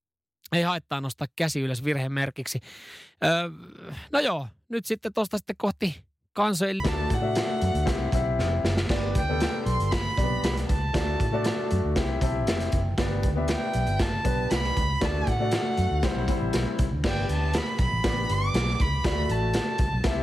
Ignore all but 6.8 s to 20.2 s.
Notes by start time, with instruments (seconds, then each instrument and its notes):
6.83 fingered electric bass D2, grand piano A3 D4 F#4 D5, kick, snare, closed hi-hat
6.88 violin A5
7.10 fingered electric bass A2, violin F#5, kick, closed hi-hat
7.21 grand piano A3 D4 F#4 E5
7.35 snare, closed hi-hat
7.61 fingered electric bass F#2, closed hi-hat
7.74 fingered electric bass D2, closed hi-hat
7.86 fingered electric bass C2, grand piano C4 E4 G4 E5, kick, snare, closed hi-hat
8.12 fingered electric bass B1, grand piano C4 E4 G4 E5, kick, closed hi-hat
8.38 fingered electric bass F1, snare
8.63 fingered electric bass F#1, snare
8.77 snare
8.89 fingered electric bass G1, grand piano B3 D4 G4 D5, kick, snare, splash
9.15 fingered electric bass D2, violin G5, kick, closed hi-hat
9.29 grand piano B3 D4 G4 A4
9.40 snare, closed hi-hat
9.66 fingered electric bass B1, violin C6, closed hi-hat
9.80 fingered electric bass G1, closed hi-hat
9.91 violin B5, kick, snare, closed hi-hat
10.17 fingered electric bass B1, grand piano A#3 D4 G4 D5, kick, closed hi-hat
10.23 grand piano B3
10.42 fingered electric bass C2, violin B5, snare, closed hi-hat
10.57 snare, closed hi-hat
10.69 fingered electric bass C#2, violin A5, kick, closed hi-hat
10.93 fingered electric bass D2, grand piano A3 D4 F#4 D5, kick, snare, closed hi-hat
11.20 fingered electric bass A2, kick, closed hi-hat
11.32 grand piano A3 D4 F#4 D5
11.44 snare, closed hi-hat
11.71 fingered electric bass F#2, closed hi-hat
11.84 fingered electric bass D2
11.96 grand piano C4 E4 G4 E5, kick, snare, closed hi-hat
12.21 fingered electric bass B1, grand piano C4 E4 G4 E5 A5, kick, closed hi-hat
12.47 fingered electric bass F1, grand piano G5, snare, closed hi-hat
12.60 snare, closed hi-hat
12.72 fingered electric bass F#1, kick, closed hi-hat
12.98 fingered electric bass G1, grand piano B3 D4 G4 D5, kick, snare, closed hi-hat
13.23 fingered electric bass D2, kick, closed hi-hat
13.36 grand piano B3 D4 G4 E5
13.48 violin G5, snare, closed hi-hat
13.73 fingered electric bass B1, closed hi-hat
13.87 fingered electric bass G1, closed hi-hat
13.99 violin A5, kick, snare, closed hi-hat
14.24 fingered electric bass B1, grand piano B3 D4 G4 B4, kick, closed hi-hat
14.51 fingered electric bass C2, violin B5, snare, closed hi-hat
14.64 snare
14.76 fingered electric bass C#2, kick, closed hi-hat
15.01 fingered electric bass D2, grand piano A3 D4 F#4 D5, violin A5, kick, snare, closed hi-hat
15.27 fingered electric bass A2, violin F#5, kick, closed hi-hat
15.39 grand piano A3 D4 F#4 D5
15.51 snare, closed hi-hat
15.77 fingered electric bass F#2, closed hi-hat
15.91 fingered electric bass D2
16.03 grand piano G3 C4 E4 C5, kick, snare, closed hi-hat
16.15 fingered electric bass B1
16.28 grand piano G3 C4 E4 C5, kick, closed hi-hat
16.41 fingered electric bass A1
16.53 fingered electric bass B1, snare, closed hi-hat
16.79 fingered electric bass C2, kick, closed hi-hat
16.92 fingered electric bass D2
17.03 fingered electric bass G1, grand piano B3 D4 G4 D5, violin G5, kick, snare, crash
17.29 fingered electric bass D2, closed hi-hat
17.33 violin A5
17.53 violin B5, snare, closed hi-hat
17.78 fingered electric bass B1, violin B5, kick, closed hi-hat
17.92 fingered electric bass A1
18.04 fingered electric bass A1, grand piano B3 D4 G4 D5, kick, snare, closed hi-hat
18.29 fingered electric bass G1, violin D6, closed hi-hat
18.54 fingered electric bass B1, snare, closed hi-hat
18.68 snare
18.80 fingered electric bass C#2, violin B5, kick, closed hi-hat
19.04 fingered electric bass D2, grand piano A3 D4 F#4 D5, kick, snare, closed hi-hat
19.29 fingered electric bass A1, violin A5, closed hi-hat
19.53 snare, closed hi-hat
19.78 fingered electric bass C2, kick, closed hi-hat
19.93 fingered electric bass B1
20.04 fingered electric bass C2, grand piano C4 E4 G4 E5, kick, snare, closed hi-hat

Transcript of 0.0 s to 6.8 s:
Ei haittaa nostaa käsi ylös virheen merkiksi. Öö, no joo, nyt sitten tuosta sitten kohti kansojen